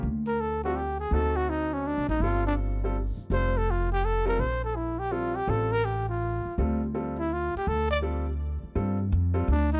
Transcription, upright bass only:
X:1
M:3/4
L:1/8
Q:"Swing" 1/4=165
K:Dm
V:1 name="Upright bass" clef=bass
D,,6 | D,,4- (3D,, C,, A,,, | G,,,4- G,,, z | F,,,6 |
B,,,6 | A,,,4- A,,, z | D,,4- D,, z | D,,4- D,, z |
[K:Dphr] G,,2 F,,2 D,,2 |]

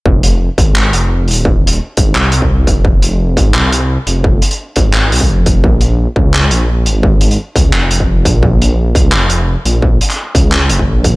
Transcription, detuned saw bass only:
X:1
M:4/4
L:1/8
Q:"Swing 16ths" 1/4=172
K:Fm
V:1 name="Detuned saw bass" clef=bass
F,,,2 z A,,,2 F,,,2 E,,,- | E,,,2 z A,,, C,,3 F,,,- | F,,,3 A,,, C,,2 z F,,,- | F,,, z2 A,,,2 C,, F,,,2 |
B,,,2 z D,,2 B,,,2 A,,,- | A,,,2 z D,, F,,,3 B,,,- | B,,,3 D,, F,,,2 z B,,,- | B,,, z2 D,,2 F,,, B,,,2 |]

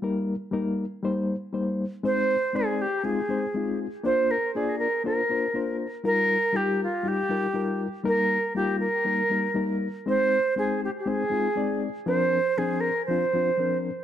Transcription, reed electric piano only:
X:1
M:4/4
L:1/8
Q:1/4=120
K:Eb
V:1 name="Reed electric piano"
[G,B,EB] z [G,B,EB] z [G,B,Ec] z [G,B,Ec] z | [A,CEc] z [A,CEd] z [A,CEF] [A,CEc] [A,CEF] z | [B,DFc] z [B,DFd] z [B,DFc] [B,DFc] [B,DFc] z | [G,EFB] z [G,EFG] z [G,EFG] [G,EFB] [G,EFB] z |
[G,B,EB] z [G,B,EF] z [G,B,EB] [G,B,EB] [G,B,EB] z | [A,CEc] z [A,CEc] z [A,CEc] [A,CEF] [A,CEd] z | [F,CDB] z [F,CDA] z [F,CDF] [F,CDF] [F,CDB] z |]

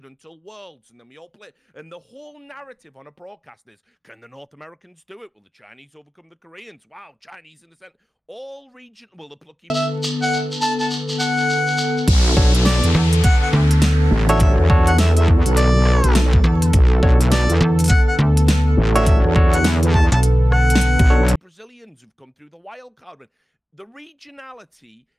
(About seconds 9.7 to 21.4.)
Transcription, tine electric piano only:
X:1
M:4/4
L:1/16
Q:"Swing 16ths" 1/4=103
K:Bm
V:1 name="Tine electric piano"
z16 | z2 [DFAc] z12 [DFAc]- | [DFAc]2 [DFAc] z12 z | z2 [DFAc] z12 [DFAc]- |
[DFAc]2 [DFAc] z8 z3 [DFAc] z |]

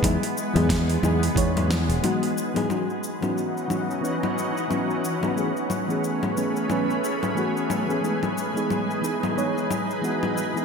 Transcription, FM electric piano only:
X:1
M:4/4
L:1/16
Q:"Swing 16ths" 1/4=90
K:E
V:1 name="FM electric piano"
[E,G,B,DG] z2 [E,G,B,DG]3 [E,G,B,DG]2 [E,G,B,Dc]2 z2 [E,G,B,DF]3 [E,G,B,DG] | [E,B,CDF] z2 [E,B,CDF]3 [E,B,CDF]2 [E,B,CDB]2 z2 [E,B,CDF]3 [E,B,CDF] | [E,A,B,CG] z2 [E,A,B,CG]3 [E,A,B,CG]2 [E,A,B,CB]2 z2 [E,A,B,CF]3 [E,A,B,CG] | [E,G,B,DG] z2 [E,G,B,DG]3 [E,G,B,DG]2 [E,G,B,Dc]2 z2 [E,G,B,DF]3 [E,G,B,DG] |]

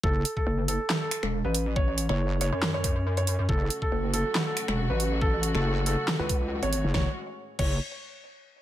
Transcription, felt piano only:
X:1
M:4/4
L:1/16
Q:"Swing 16ths" 1/4=139
K:F#m
V:1 name="Felt piano"
A3 A3 A3 A3 z B3 | c3 c3 c3 c3 z c3 | A3 A3 A3 A3 z B3 | A3 A3 A3 B3 z c3 |
c z4 z c2 z8 |]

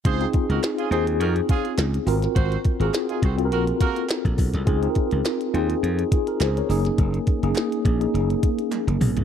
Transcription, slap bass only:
X:1
M:4/4
L:1/16
Q:"Swing 16ths" 1/4=104
K:Db
V:1 name="Slap bass" clef=bass
D,,2 z D,, z2 E,,2 F,,2 z2 D,,2 A,,,2 | A,,,2 z A,,, z2 C,,2 B,,,2 z3 B,,, _C,, =C,, | D,,2 z D,, z2 E,,2 F,,2 z2 D,,2 G,,,2 | G,,,2 z G,,, z2 B,,,2 G,,,2 z3 G,,, _C,, =C,, |]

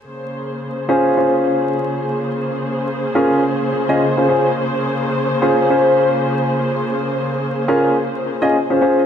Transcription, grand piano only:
X:1
M:4/4
L:1/16
Q:"Swing 16ths" 1/4=106
K:Bbm
V:1 name="Grand piano"
z6 [DFAc]2 [DFAc]8- | [DFAc]6 [DFAB]2 z3 [DFAe] z [DFAc] [DFAc] z | z6 [DFAc]2 [DFAc]8- | [DFAc]6 [DFAB]2 z3 [DFAe] z [DFAc] [DFAc] z |]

